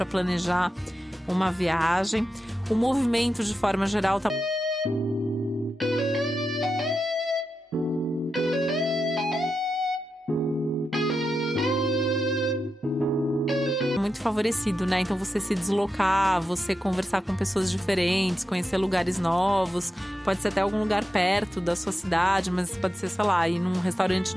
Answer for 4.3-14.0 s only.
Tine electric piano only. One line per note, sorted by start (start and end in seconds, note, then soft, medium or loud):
4.85 5.68 A2 medium
4.85 5.68 B3 medium
4.85 5.68 D4 medium
4.85 5.68 E4 medium
4.85 5.69 G4 medium
5.81 6.91 A2 medium
5.81 6.91 B3 medium
5.81 6.92 D4 medium
5.81 6.92 E4 medium
5.81 6.92 F#4 medium
7.72 8.28 E3 medium
7.72 8.28 B3 medium
7.72 8.28 D4 medium
7.72 8.28 F#4 medium
7.72 8.28 A4 medium
8.36 9.47 E3 medium
8.36 9.47 B3 medium
8.36 9.47 D4 medium
8.36 9.47 F#4 medium
8.36 9.48 G#4 medium
10.28 10.84 D#3 medium
10.28 10.84 A#3 medium
10.28 10.84 C#4 medium
10.28 10.84 F4 medium
10.28 10.84 G#4 medium
10.92 11.56 D#3 medium
10.92 11.57 A#3 medium
10.92 11.57 C#4 medium
10.92 11.57 F4 medium
10.92 11.57 G#4 medium
11.55 12.66 G#2 medium
11.55 12.67 C4 medium
11.55 12.67 D#4 medium
11.55 12.67 E4 medium
11.55 12.67 F#4 medium
12.83 12.98 C#3 medium
12.83 12.98 B3 medium
12.83 12.98 D#4 medium
12.83 12.98 E4 medium
12.83 12.98 G#4 medium
13.00 13.69 C#3 medium
13.00 13.69 B3 medium
13.00 13.70 D#4 medium
13.00 13.70 E4 medium
13.00 13.70 G#4 medium
13.80 13.97 C#3 medium
13.80 13.97 B3 medium
13.80 13.97 C#4 medium
13.80 13.97 E4 medium
13.80 13.97 F#4 medium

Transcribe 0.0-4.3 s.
planejar uma viagem. O movimento, de forma geral, está